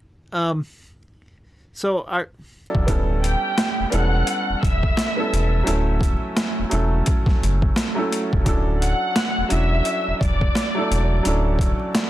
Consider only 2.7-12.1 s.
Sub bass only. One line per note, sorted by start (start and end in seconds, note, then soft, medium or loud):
2.75 2.86 E1 medium
2.88 3.36 D1 loud
3.80 3.85 E1 soft
3.93 4.23 E1 loud
4.50 4.55 E1 soft
4.63 4.92 E1 medium
5.33 5.62 E1 medium
5.68 6.15 D1 loud
6.59 6.64 E1 soft
6.72 7.02 E1 medium
7.27 7.32 F#1 medium
7.42 7.71 F#1 medium
8.33 8.44 E1 loud
8.46 8.94 D1 loud
9.38 9.43 E1 medium
9.51 9.81 E1 loud
10.08 10.13 E1 soft
10.21 10.51 E1 medium
10.91 11.20 E1 medium
11.26 11.73 D1 loud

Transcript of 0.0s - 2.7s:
um, so I,